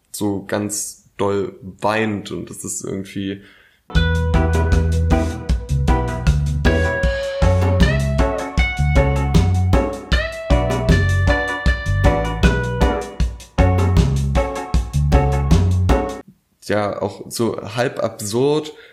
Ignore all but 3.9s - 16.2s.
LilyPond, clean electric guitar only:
\new Staff \with { instrumentName = "Clean electric guitar" } { \time 4/4 \key fis \phrygian \tempo 4 = 78 r8 <b e' g' b'>16 <b e' g' b'>16 r8 <b e' g' b'>16 r8. <b e' g' b'>16 <b e' g' b'>16 r8 <b e' g' b'>16 <b e' g' b'>16 | r8 <cis' fis' a' cis''>16 <cis' fis' a' cis''>16 r8 <cis' fis' a' cis''>16 <cis' fis' a' cis''>16 r8 <cis' fis' a' cis''>16 <cis' fis' a' cis''>16 r8 <cis' fis' a' cis''>16 r16 | r8 <d' fis' b' d''>16 <d' fis' b' d''>16 r8 <d' fis' b' d''>16 <d' fis' b' d''>16 r8 <d' fis' b' d''>16 <d' fis' b' d''>16 r8 <d' fis' b' d''>16 r16 | r8 <cis' fis' a' cis''>16 <cis' fis' a' cis''>16 r8 <cis' fis' a' cis''>16 <cis' fis' a' cis''>16 r8 <cis' fis' a' cis''>16 <cis' fis' a' cis''>16 r8 <cis' fis' a' cis''>16 r16 | }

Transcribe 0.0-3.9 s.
so ganz doll weint und das ist irgendwie